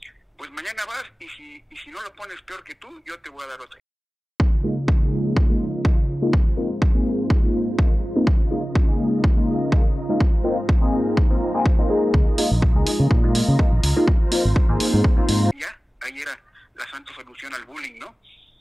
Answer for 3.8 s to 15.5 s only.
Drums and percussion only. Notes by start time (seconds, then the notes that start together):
4.40 kick
4.88 kick
5.37 kick
5.85 kick
6.33 kick
6.82 kick
7.30 kick
7.79 kick
8.27 kick
8.75 kick
9.24 kick
9.72 kick
10.20 kick
10.69 kick
11.17 kick
11.66 kick
12.14 kick
12.38 open hi-hat
12.62 kick
12.87 open hi-hat
13.11 kick
13.35 open hi-hat
13.59 kick
13.83 open hi-hat
14.08 kick
14.32 open hi-hat, tambourine
14.56 kick
14.80 open hi-hat, tambourine
15.04 kick
15.29 open hi-hat